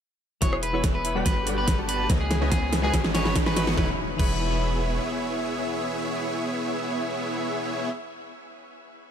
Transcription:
0.41 808-style bass E1, synth keys E3 E4 F#4 G#4 C#5, supersaw synth B3 E4 G#4 C#5 E5, harp B4, clean electric guitar C#5, digital synth lead E5, kick, snare, closed hi-hat, riser
0.53 harp G#4, cross-stick
0.63 harp E4, clean electric guitar B4, closed hi-hat
0.73 synth keys E3 E4 F#4 G#4 C#5, supersaw synth B3 E4 G#4 C#5 E5, harp C#4, digital synth lead E5
0.84 harp B4, kick, snare, closed hi-hat
0.94 harp G#4, clean electric guitar B4
1.05 harp E4, closed hi-hat
1.15 synth keys G3 D4 F#4 A4 B4, supersaw synth B3 F#4 G4 D5 G5, harp C#4, digital synth lead G5
1.25 808-style bass G1, harp B4, clean electric guitar B4, kick, snare, closed hi-hat
1.36 harp G4
1.46 synth keys G3 D4 F#4 A4 B4, supersaw synth B3 F#4 G4 D5 G5, harp F#4, digital synth lead G5, closed hi-hat
1.57 harp D4, clean electric guitar B4
1.67 harp B4, kick, snare, closed hi-hat
1.78 synth keys G3 D4 F#4 A4 B4, supersaw synth B3 F#4 G4 D5 A5, harp G4, digital synth lead A5
1.89 harp F#4, clean electric guitar B4, closed hi-hat
1.99 harp D4
2.09 808-style bass C#2, synth keys C#3 C#4 E4 B4 D#5, supersaw synth B3 E4 G#4 C#5 G#5, kick, snare, closed hi-hat
2.20 harp G#4, clean electric guitar G#4
2.31 harp E4, snare, closed hi-hat
2.40 synth keys C#3 C#4 E4 B4 D#5, supersaw synth B3 E4 G#4 C#5 G#5, harp C#4, digital synth lead G#5
2.51 clean electric guitar G#4, harp B4, kick, snare, closed hi-hat
2.62 harp G#4
2.72 harp E4, snare, closed hi-hat
2.82 synth keys G#3 D#4 F#4 B4 G#5, supersaw synth B3 F#4 G#4 D#5 B5, harp C#4, clean electric guitar G#4, digital synth lead B5
2.94 808-style bass G#1, harp B4, kick, snare, closed hi-hat
3.04 harp G#4, snare
3.14 synth keys G#3 D#4 F#4 B4 G#5, supersaw synth B3 F#4 G#4 D#5 B5, harp F#4, clean electric guitar C#5, digital synth lead B5, snare, closed hi-hat
3.25 harp D#4, snare
3.36 harp B4, kick, snare, closed hi-hat
3.45 synth keys G#3 D#4 F#4 B4 G#5, supersaw synth B3 F#4 G#4 D#5 C#6, harp G#4, clean electric guitar B4, digital synth lead C#6, snare
3.57 harp F#4, snare, closed hi-hat
3.67 harp D#4, snare
3.74 808-style bass E1, synth keys E3 E4 F#4, supersaw synth B3 E4 G#4 C#5 E5, harp C#4, clean electric guitar B4, digital synth lead E5, kick, snare, impact
3.79 synth keys G#4 C#5
4.17 808-style bass E1, synth keys E3 E4 F#4, supersaw synth B3 E4 G#4 C#5 E5, harp C#4, clean electric guitar B4, digital synth lead E5, kick, crash
4.21 synth keys G#4 C#5

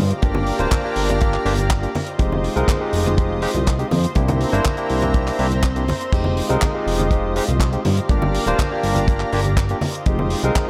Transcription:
Already playing: analog synth pad G4 A#5
0.00 analog synth bass G2, analog synth pad D5 F5
0.11 closed hi-hat
0.22 analog synth bass G1, tine electric piano A#3 D4 F4 G4, kick, closed hi-hat
0.34 muted conga, high conga
0.47 open hi-hat
0.59 analog synth bass D1, tine electric piano A#3 D4 F4 C5, closed hi-hat
0.71 kick, clap, closed hi-hat, high conga
0.84 tine electric piano A#3 D4 F4 G4
0.96 analog synth bass G1, open hi-hat
1.09 closed hi-hat, muted conga, high conga
1.21 tine electric piano A#3 D4 F4 G4, kick, closed hi-hat
1.34 clap
1.45 analog synth bass G1, tine electric piano A#3 D4 F4 G4, open hi-hat
1.58 closed hi-hat, high conga
1.70 kick, clap, closed hi-hat, muted conga
1.82 tine electric piano A#3 D4 F4 G4, closed hi-hat
1.95 analog synth pad F4 C5 D#5, open hi-hat, high conga
2.07 closed hi-hat
2.18 analog synth bass F1, tine electric piano G#3 C4 D#4 G4, kick, closed hi-hat
2.32 high conga
2.44 open hi-hat
2.56 analog synth bass C2, tine electric piano G#3 C4 D#4 A#4, closed hi-hat
2.68 kick, clap, closed hi-hat, high conga
2.80 tine electric piano G#3 C4 D#4 G4
2.93 analog synth bass F1, open hi-hat
3.06 closed hi-hat, muted conga, high conga
3.17 tine electric piano G#3 C4 D#4 G4, kick, closed hi-hat
3.42 tine electric piano G#3 C4 D#4 G4, open hi-hat
3.54 analog synth bass C2, closed hi-hat, high conga
3.67 kick, clap, closed hi-hat
3.78 tine electric piano G#3 C4 D#4 G4, closed hi-hat
3.91 analog synth bass F2, open hi-hat, high conga
4.04 closed hi-hat
4.15 analog synth bass C2, tine electric piano A#3 D4 E4 G4, analog synth pad C4 E5 A#5, kick, closed hi-hat
4.28 closed hi-hat, muted conga, high conga
4.41 open hi-hat
4.52 analog synth bass G1, tine electric piano A#3 D4 E4 C5, closed hi-hat
4.65 kick, clap, closed hi-hat, high conga
4.77 tine electric piano A#3 D4 E4 G4, closed hi-hat
4.90 analog synth bass C2, open hi-hat
5.02 closed hi-hat, muted conga, high conga
5.14 tine electric piano A#3 D4 E4 G4, kick, closed hi-hat
5.28 clap, open hi-hat
5.39 analog synth bass C2, tine electric piano A#3 D4 E4 G4, open hi-hat
5.51 closed hi-hat, high conga
5.63 kick, clap, closed hi-hat, muted conga
5.76 tine electric piano A#3 D4 E4 G4, closed hi-hat
5.88 open hi-hat, muted conga, high conga
6.01 closed hi-hat
6.13 analog synth bass F1, tine electric piano G#3 C4 D#4 G4, analog synth pad F4 D#5, kick, closed hi-hat, crash
6.24 high conga
6.37 open hi-hat
6.49 analog synth bass C2, tine electric piano G#3 C4 D#4 A#4, closed hi-hat
6.62 kick, clap, closed hi-hat, high conga
6.74 tine electric piano G#3 C4 D#4 G4
6.87 analog synth bass F1, open hi-hat
6.99 closed hi-hat, muted conga, high conga
7.11 tine electric piano G#3 C4 D#4 G4, kick, closed hi-hat
7.36 tine electric piano G#3 C4 D#4 G4, open hi-hat
7.48 analog synth bass C2, closed hi-hat, high conga
7.60 kick, clap, closed hi-hat
7.72 tine electric piano G#3 C4 D#4 G4, closed hi-hat
7.85 analog synth bass G2, analog synth pad G4 D5 F5 A#5, open hi-hat, high conga
7.97 closed hi-hat
8.09 analog synth bass G1, tine electric piano A#3 D4 F4 G4, kick, closed hi-hat
8.22 muted conga, high conga
8.35 open hi-hat
8.46 analog synth bass D1, tine electric piano A#3 D4 F4 C5, closed hi-hat
8.59 kick, clap, closed hi-hat, high conga
8.71 tine electric piano A#3 D4 F4 G4
8.83 analog synth bass G1, open hi-hat
8.95 closed hi-hat, muted conga, high conga
9.08 tine electric piano A#3 D4 F4 G4, kick, closed hi-hat
9.20 clap
9.33 analog synth bass G1, tine electric piano A#3 D4 F4 G4, open hi-hat
9.44 closed hi-hat, high conga
9.57 kick, clap, closed hi-hat, muted conga
9.69 tine electric piano A#3 D4 F4 G4, closed hi-hat
9.81 analog synth pad F4 C5 D#5, open hi-hat, high conga
9.94 closed hi-hat
10.06 analog synth bass F1, tine electric piano G#3 C4 D#4 G4, kick, closed hi-hat
10.19 high conga
10.30 open hi-hat
10.43 analog synth bass C2, tine electric piano G#3 C4 D#4 A#4, closed hi-hat
10.55 kick, clap, closed hi-hat, high conga

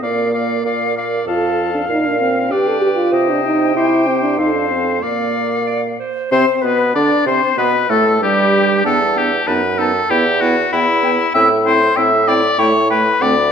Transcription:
0.02 bassoon A#2, french horn A#3, clarinet A#4, oboe D5, flute F5
0.33 clarinet A#4, oboe D5, flute F5
0.64 bassoon A#2, clarinet A#4, oboe D5, flute F5
0.96 clarinet A#4, oboe D5, flute F5
1.26 bassoon F2, french horn F4, clarinet A4, oboe F5, flute A5
1.74 french horn D4
1.88 bassoon A#2, french horn D#4, clarinet A#4, flute F5
2.06 french horn D4
2.20 french horn C4
2.50 bassoon G2, french horn G4, clarinet B4, oboe D5, flute G5
2.68 french horn A4
2.81 french horn G4
2.96 french horn F4
3.11 bassoon C3, clarinet C5, oboe D#5, flute G5
3.30 french horn D4
3.45 french horn D#4
3.75 bassoon C3, french horn E4, clarinet G4, oboe C5
4.07 french horn C4
4.23 french horn D4
4.38 bassoon F2, french horn D#4, clarinet A4, oboe C5, flute F5
4.54 french horn D4
4.70 french horn C4
5.01 bassoon A#2, french horn A#3, clarinet A#4, oboe D5, flute F5
5.67 clarinet D5
5.99 clarinet C5
6.31 bassoon C3, clarinet C4, french horn C4, flute C5, oboe C5
6.62 bassoon B2, clarinet B3, french horn B3, flute B4, oboe B4
6.94 bassoon D3, clarinet D4, french horn D4, flute D5, oboe D5
7.26 bassoon C3, french horn C4, clarinet C4, flute C5, oboe C5
7.57 bassoon B2, french horn B3, clarinet B3, oboe B4, flute B4
7.89 bassoon A2, clarinet A3, french horn A3, oboe A4, flute A4
8.21 bassoon G2, clarinet G3, french horn G3, flute G4, oboe G4
8.84 bassoon E2, french horn B3, clarinet D4, oboe A4, flute G5
9.16 french horn B3, clarinet D4, oboe G4, flute G5
9.46 bassoon F#2, french horn B3, clarinet D#4, oboe B4, flute A5
9.77 french horn B3, clarinet D#4, oboe A4, flute A5
10.10 bassoon E2, french horn B3, clarinet E4, oboe G4, flute G5
10.41 french horn B3, clarinet E4, oboe F#4, flute G5
10.72 bassoon E2, french horn B3, oboe E4, clarinet E4, flute G5
11.03 french horn B3, clarinet E4, flute G5
11.34 bassoon A2, french horn C4, clarinet E4, oboe E5, flute G5
11.65 french horn C4, clarinet E4, oboe C5, flute G5
11.95 bassoon A2, french horn C4, clarinet E4, oboe E5, flute G5
12.28 french horn C4, clarinet E4, oboe D5, flute G5
12.58 bassoon A2, french horn A3, clarinet E4, oboe C#5, flute G5
12.89 french horn A3, clarinet E4, oboe B4, flute G5
13.21 bassoon D2, french horn A3, clarinet C4, oboe D5, flute F#5

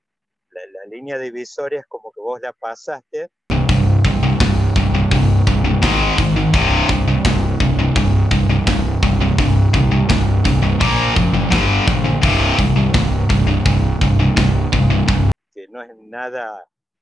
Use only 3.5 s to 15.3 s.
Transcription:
Already playing: picked electric bass C1
3.51 distorted electric guitar C2 G2
3.69 picked electric bass C1, distorted electric guitar C2 G2, kick, open hi-hat
4.05 picked electric bass C2, distorted electric guitar C2 G2, kick, open hi-hat
4.23 distorted electric guitar C2 G2
4.40 picked electric bass C1, distorted electric guitar C2 G2, kick, snare, open hi-hat
4.76 picked electric bass C1, distorted electric guitar C2 G2, kick, open hi-hat
4.95 distorted electric guitar C2 G2
5.11 picked electric bass C1, distorted electric guitar C2 G2, kick, open hi-hat
5.47 picked electric bass C1, distorted electric guitar C2 G2, kick, open hi-hat
5.64 distorted electric guitar C2 G2
5.82 picked electric bass G#1, distorted electric guitar G#2 D#3 G#3, kick, snare, open hi-hat
6.18 picked electric bass G#1, distorted electric guitar G#2 D#3, kick, open hi-hat
6.36 distorted electric guitar G#2 D#3
6.53 picked electric bass C1, distorted electric guitar C2 G2 C3, kick, open hi-hat
6.89 picked electric bass C2, distorted electric guitar C2 G2, kick, open hi-hat
7.08 distorted electric guitar C2 G2
7.25 picked electric bass C1, distorted electric guitar C2 G2, kick, snare, open hi-hat
7.60 picked electric bass C1, distorted electric guitar C2 G2, kick, open hi-hat
7.79 distorted electric guitar C2 G2
7.96 picked electric bass C1, distorted electric guitar C2 G2, kick, open hi-hat
8.31 picked electric bass C1, distorted electric guitar C2 G2, kick, open hi-hat
8.50 distorted electric guitar C2 G2
8.67 picked electric bass C1, distorted electric guitar C2 G2, kick, snare, open hi-hat
9.02 picked electric bass C1, distorted electric guitar C2 G2, kick, open hi-hat
9.21 distorted electric guitar C2 G2
9.38 picked electric bass C1, distorted electric guitar C2 G2, kick, open hi-hat
9.73 distorted electric guitar C2 G2, picked electric bass C2, kick, open hi-hat
9.91 distorted electric guitar C2 G2
10.09 picked electric bass C1, distorted electric guitar C2 G2, kick, snare, open hi-hat
10.45 picked electric bass C1, distorted electric guitar C2 G2, kick, open hi-hat
10.63 distorted electric guitar C2 G2
10.80 picked electric bass A#1, distorted electric guitar A#2 F3 A#3, kick, open hi-hat
11.16 picked electric bass F#1, distorted electric guitar A#2 F3, kick, open hi-hat
11.34 distorted electric guitar A#2 F3
11.50 picked electric bass G1, distorted electric guitar G2 D3 G3, kick, snare, open hi-hat
11.87 picked electric bass A#1, distorted electric guitar G2 D3, kick, open hi-hat
12.05 distorted electric guitar G2 D3
12.22 picked electric bass C1, distorted electric guitar C2 G2 C3, kick, open hi-hat
12.58 distorted electric guitar C2 G2, picked electric bass C2, kick, open hi-hat
12.76 distorted electric guitar C2 G2
12.94 picked electric bass C1, distorted electric guitar C2 G2, kick, snare, open hi-hat
13.29 picked electric bass C1, distorted electric guitar C2 G2, kick, open hi-hat
13.47 distorted electric guitar C2 G2
13.66 picked electric bass C1, distorted electric guitar C2 G2, kick, open hi-hat
14.01 picked electric bass C1, distorted electric guitar C2 G2, kick, open hi-hat
14.20 distorted electric guitar C2 G2
14.36 picked electric bass C1, distorted electric guitar C2 G2, kick, snare, open hi-hat
14.73 picked electric bass C1, distorted electric guitar C2 G2, kick, open hi-hat
14.90 distorted electric guitar C2 G2
15.08 picked electric bass C1, distorted electric guitar C2 G2, kick, open hi-hat

